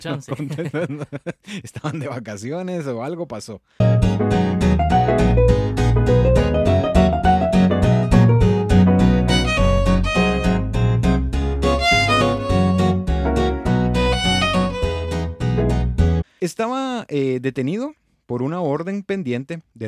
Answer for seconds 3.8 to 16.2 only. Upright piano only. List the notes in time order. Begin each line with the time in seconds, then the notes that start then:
4.19 G#3 B3 D#4 F#4 G#4
5.07 G#3 B3 D#4 F#4 G#4
5.96 G#3 B3 D#4 G#4 B4
6.36 G#3 B3 D#4 G#4 B4
7.70 G#3 B3 D#4 F#4 G#4
8.86 B3 C#4 D#4 F#4 B4
9.27 B3 C#4 D#4 F#4 B4
10.15 C4 D#4 F#4 G#4 C5
12.08 B3 C#4 F4 G#4 B4
13.25 A#3 C#4 E4 F#4 A#4
13.65 F#3 B3 D#4 F#4 B4
15.57 G#3 B3 D#4 E4 G#4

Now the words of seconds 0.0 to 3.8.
chance. estaban de vacaciones o algo pasó.